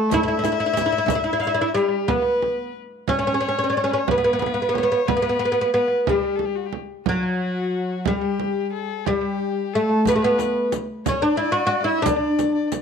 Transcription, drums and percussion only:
0.11 riq, frame drum
0.44 riq, frame drum
0.77 riq, frame drum
1.08 riq, frame drum
1.43 riq
1.77 riq
2.08 frame drum
2.42 frame drum
3.08 frame drum
4.08 frame drum
4.42 frame drum
4.75 frame drum
5.09 frame drum
6.07 frame drum
6.39 frame drum
6.73 frame drum
7.06 frame drum
8.05 frame drum
8.40 frame drum
9.06 frame drum
10.05 riq, frame drum
10.39 riq, frame drum
10.72 riq, frame drum
11.06 riq, frame drum
12.06 riq, frame drum
12.39 riq, frame drum
12.72 riq, frame drum

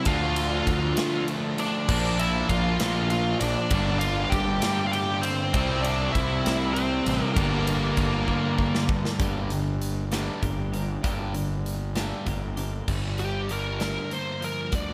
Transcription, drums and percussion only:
0.05 kick, ride
0.36 ride
0.67 kick, ride
0.97 snare, ride
1.28 ride
1.58 ride
1.89 kick, crash
2.19 ride
2.49 kick, ride
2.80 snare, ride
3.10 ride
3.41 ride
3.70 kick, ride
4.01 ride
4.32 kick, ride
4.62 snare, ride
4.93 ride
5.23 ride
5.54 kick, ride
5.84 ride
6.15 kick, ride
6.46 snare, ride
6.76 ride
7.06 ride
7.36 kick, ride
7.67 ride
7.97 kick, ride
8.28 kick
8.59 kick
8.75 snare
8.89 kick
9.05 snare
9.20 kick, closed hi-hat
9.50 closed hi-hat
9.82 closed hi-hat
10.12 snare, closed hi-hat
10.43 kick, closed hi-hat
10.74 closed hi-hat
11.04 kick, closed hi-hat
11.34 closed hi-hat
11.66 closed hi-hat
11.96 snare, closed hi-hat
12.26 kick, closed hi-hat
12.57 closed hi-hat
12.88 kick, crash
13.18 closed hi-hat
13.49 closed hi-hat
13.80 snare, closed hi-hat
14.11 closed hi-hat
14.42 closed hi-hat
14.72 kick, closed hi-hat

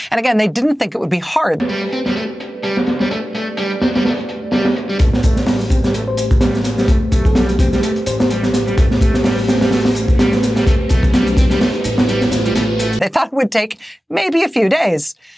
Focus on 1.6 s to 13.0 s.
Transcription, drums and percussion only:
1.69 open hi-hat
1.92 closed hi-hat
2.06 snare
2.16 closed hi-hat
2.40 closed hi-hat
2.63 closed hi-hat
2.77 snare
2.86 snare, closed hi-hat
3.00 snare
3.11 closed hi-hat
3.35 closed hi-hat
3.57 closed hi-hat
3.70 closed hi-hat
3.82 snare, open hi-hat
3.95 snare, open hi-hat
4.04 snare, open hi-hat
4.18 closed hi-hat
4.29 closed hi-hat
4.52 snare, open hi-hat
4.65 snare, open hi-hat
4.76 closed hi-hat
4.99 kick, closed hi-hat, shaker
5.13 snare
5.23 kick, closed hi-hat, shaker
5.36 snare, shaker
5.46 snare, open hi-hat, shaker
5.61 shaker
5.70 kick, closed hi-hat, shaker
5.84 snare, shaker
5.94 closed hi-hat, shaker
6.17 closed hi-hat, shaker
6.31 kick, shaker
6.41 snare, closed hi-hat, shaker
6.55 snare, shaker
6.64 snare, closed hi-hat, shaker
6.78 snare, shaker
6.88 kick, closed hi-hat, shaker
7.12 kick, closed hi-hat, shaker
7.25 kick, shaker
7.35 snare, closed hi-hat, shaker
7.49 closed hi-hat, shaker
7.59 kick, closed hi-hat, shaker
7.73 snare, shaker
7.83 closed hi-hat, shaker
7.96 closed hi-hat
8.06 closed hi-hat, shaker
8.20 snare, shaker
8.30 closed hi-hat, shaker
8.43 snare, shaker
8.54 snare, closed hi-hat, shaker
8.68 shaker
8.78 kick, closed hi-hat, shaker
8.91 snare
9.01 kick, closed hi-hat, shaker
9.14 snare, shaker
9.24 snare, open hi-hat, shaker
9.39 shaker
9.48 snare, open hi-hat, shaker
9.61 snare, open hi-hat, shaker
9.71 snare, open hi-hat, shaker
9.85 snare, open hi-hat
9.95 closed hi-hat, shaker
10.08 kick, shaker
10.19 snare, closed hi-hat, shaker
10.33 snare, shaker
10.43 snare, closed hi-hat, shaker
10.56 snare, shaker
10.67 kick, closed hi-hat, shaker
10.89 kick, closed hi-hat, shaker
11.03 kick, shaker
11.14 snare, closed hi-hat, shaker
11.27 closed hi-hat, shaker
11.37 kick, closed hi-hat, shaker
11.50 snare, shaker
11.61 snare, open hi-hat, shaker
11.74 closed hi-hat
11.84 closed hi-hat, shaker
11.98 snare, shaker
12.09 closed hi-hat, shaker
12.22 snare, shaker
12.32 snare, closed hi-hat, shaker
12.46 shaker
12.55 snare, closed hi-hat, shaker
12.79 closed hi-hat, shaker
12.93 shaker

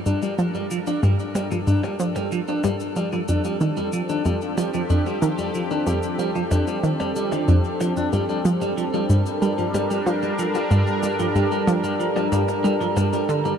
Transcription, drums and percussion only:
0.06 cabasa
0.22 cabasa
0.38 cabasa
0.55 cabasa
0.71 cabasa
0.87 cabasa
1.03 cabasa
1.19 cabasa
1.35 percussion blips, cabasa
1.51 cabasa
1.67 cabasa
1.83 percussion blips, cabasa
2.00 cabasa
2.16 percussion blips, cabasa
2.32 cabasa
2.48 cabasa
2.64 percussion blips, cabasa
2.80 cabasa
2.96 cabasa
3.12 cabasa
3.28 cabasa
3.44 cabasa
3.61 cabasa
3.77 cabasa
3.93 cabasa
4.09 cabasa
4.25 cabasa
4.41 cabasa
4.58 percussion blips, cabasa
4.74 cabasa
4.90 cabasa
5.06 cabasa
5.22 cabasa
5.38 cabasa
5.54 cabasa
5.71 cabasa
5.87 cabasa
6.03 cabasa
6.19 cabasa
6.35 cabasa
6.51 percussion blips, cabasa
6.67 cabasa
6.84 cabasa
7.00 percussion blips, cabasa
7.16 cabasa
7.32 percussion blips, cabasa
7.48 cabasa
7.64 cabasa
7.81 percussion blips, cabasa
7.97 cabasa
8.13 cabasa
8.29 cabasa
8.45 cabasa
8.61 cabasa
8.78 cabasa
8.94 cabasa
9.10 cabasa
9.26 cabasa
9.42 cabasa
9.58 cabasa
9.74 percussion blips, cabasa
9.91 cabasa
10.07 cabasa
10.22 cabasa
10.39 cabasa
10.55 cabasa
10.71 cabasa
10.87 cabasa
11.03 cabasa
11.19 cabasa
11.36 cabasa
11.52 cabasa
11.68 percussion blips, cabasa
11.84 cabasa
12.00 cabasa
12.16 percussion blips, cabasa
12.32 cabasa
12.48 percussion blips, cabasa
12.65 cabasa
12.81 cabasa
12.97 percussion blips, cabasa
13.13 cabasa
13.29 cabasa
13.45 cabasa

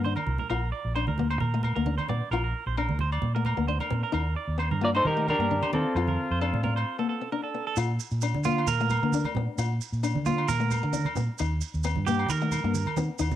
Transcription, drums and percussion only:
0.04 high conga
0.16 high conga, low agogo
0.27 low conga
0.38 low conga
0.50 low agogo
0.96 low agogo
1.07 high conga
1.18 low conga
1.31 low agogo
1.40 high conga, low conga
1.63 low conga, low agogo
1.86 high conga
1.98 high conga, low agogo
2.09 low conga
2.32 low agogo
2.77 low agogo
2.89 high conga
2.99 low conga
3.12 low agogo
3.22 high conga, low conga
3.45 low conga, low agogo
3.69 high conga
3.80 high conga, low agogo
3.91 low conga
4.14 low agogo
4.60 low agogo
4.71 high conga
4.95 low agogo
5.05 high conga, low conga
5.28 low conga, low agogo
5.50 high conga
5.62 high conga, low agogo
5.73 low conga
5.96 low agogo
6.08 high conga
6.42 low agogo
6.54 high conga
6.64 low conga
6.77 low agogo
7.76 low agogo, maracas
8.00 maracas
8.11 maracas
8.21 low agogo, maracas
8.34 high conga
8.44 low conga, maracas
8.58 low agogo
8.67 high conga, low conga, maracas
8.80 maracas
8.90 low conga, low agogo, maracas
9.12 high conga, maracas
9.24 high conga, low agogo
9.35 low conga
9.58 low agogo, maracas
9.81 maracas
9.93 maracas
10.04 low agogo, maracas
10.15 high conga
10.26 low conga, maracas
10.38 low agogo
10.48 high conga, low conga, maracas
10.60 maracas
10.71 low conga, low agogo, maracas
10.93 high conga, maracas
11.05 high conga, low agogo
11.16 low conga, maracas
11.38 low agogo, maracas
11.61 maracas
11.74 maracas
11.84 low agogo, maracas
11.96 high conga
12.06 low conga, maracas
12.19 low agogo
12.29 high conga, low conga, maracas
12.41 maracas
12.51 low conga, low agogo, maracas
12.74 high conga, maracas
12.86 high conga, low agogo
12.97 low conga, maracas
13.19 low agogo, maracas
13.31 high conga, maracas

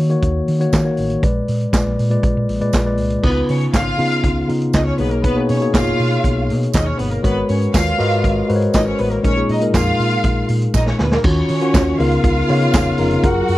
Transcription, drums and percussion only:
0.10 closed hi-hat
0.22 kick, closed hi-hat
0.48 open hi-hat
0.61 closed hi-hat
0.73 kick, snare, clap, closed hi-hat, tambourine
0.97 open hi-hat
1.10 closed hi-hat
1.23 kick, closed hi-hat
1.48 open hi-hat
1.61 closed hi-hat
1.73 kick, snare, clap, closed hi-hat, tambourine
1.99 open hi-hat
2.11 closed hi-hat
2.23 kick, closed hi-hat
2.49 open hi-hat
2.61 closed hi-hat
2.73 kick, snare, clap, closed hi-hat, tambourine
2.97 open hi-hat
3.10 closed hi-hat
3.23 kick, crash
3.49 open hi-hat
3.61 closed hi-hat
3.73 kick, snare, clap, closed hi-hat, tambourine
4.00 open hi-hat
4.12 closed hi-hat
4.24 kick, closed hi-hat
4.49 open hi-hat
4.62 closed hi-hat
4.73 kick, snare, clap, closed hi-hat, tambourine
4.98 open hi-hat
5.11 closed hi-hat
5.24 kick, closed hi-hat
5.49 open hi-hat
5.62 closed hi-hat
5.74 kick, snare, clap, closed hi-hat, tambourine
6.00 open hi-hat
6.12 closed hi-hat
6.24 kick, closed hi-hat
6.50 open hi-hat
6.63 closed hi-hat
6.73 kick, snare, clap, closed hi-hat, tambourine
6.99 open hi-hat
7.11 closed hi-hat
7.24 kick, closed hi-hat
7.49 open hi-hat
7.61 closed hi-hat
7.74 kick, snare, clap, closed hi-hat, tambourine
8.00 open hi-hat
8.12 closed hi-hat
8.24 kick, closed hi-hat
8.49 open hi-hat
8.62 closed hi-hat
8.74 kick, snare, clap, closed hi-hat, tambourine
8.98 open hi-hat
9.11 closed hi-hat
9.24 kick, closed hi-hat
9.49 open hi-hat
9.61 closed hi-hat
9.74 kick, snare, clap, closed hi-hat, tambourine
10.00 open hi-hat
10.11 closed hi-hat
10.23 kick, closed hi-hat
10.49 open hi-hat
10.62 closed hi-hat
10.74 kick, snare, tambourine
10.87 snare
10.99 snare
11.11 snare
11.24 kick, crash
11.49 open hi-hat
11.61 closed hi-hat
11.74 kick, snare, clap, closed hi-hat, tambourine
12.00 open hi-hat
12.12 closed hi-hat
12.24 kick, closed hi-hat
12.49 open hi-hat
12.62 closed hi-hat
12.74 kick, snare, clap, closed hi-hat, tambourine
12.98 open hi-hat
13.11 closed hi-hat
13.23 kick, closed hi-hat
13.48 open hi-hat

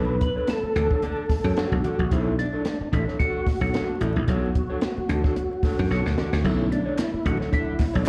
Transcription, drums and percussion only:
0.21 kick, closed hi-hat
0.47 snare, closed hi-hat, muted conga, high conga
0.76 closed hi-hat, muted conga, low conga
0.91 kick
1.02 closed hi-hat, high conga
1.30 kick, snare, open hi-hat, high conga
1.57 snare, closed hi-hat
1.72 kick, high conga
1.84 closed hi-hat, low conga
1.99 kick
2.11 kick, closed hi-hat, muted conga
2.39 closed hi-hat, muted conga
2.65 snare, closed hi-hat, high conga
2.93 kick, closed hi-hat, muted conga, low conga
3.08 snare
3.20 kick, closed hi-hat, high conga
3.47 kick, snare, open hi-hat, muted conga, high conga
3.73 snare, closed hi-hat, muted conga
3.89 high conga
4.01 closed hi-hat, low conga
4.28 kick, closed hi-hat, muted conga
4.55 kick, closed hi-hat
4.81 snare, closed hi-hat, high conga
4.98 high conga
5.09 closed hi-hat, muted conga, low conga
5.24 kick, snare
5.36 closed hi-hat, muted conga, high conga
5.63 kick, snare, open hi-hat, muted conga, high conga
5.91 snare
6.06 snare, high conga
6.18 snare, muted conga, low conga
6.33 snare
6.45 kick, crash
6.72 closed hi-hat, muted conga
6.98 snare, clap, closed hi-hat, high conga
7.26 kick, closed hi-hat, muted conga, low conga
7.41 snare
7.53 kick, closed hi-hat, high conga
7.79 kick, snare, clap, open hi-hat, muted conga, high conga

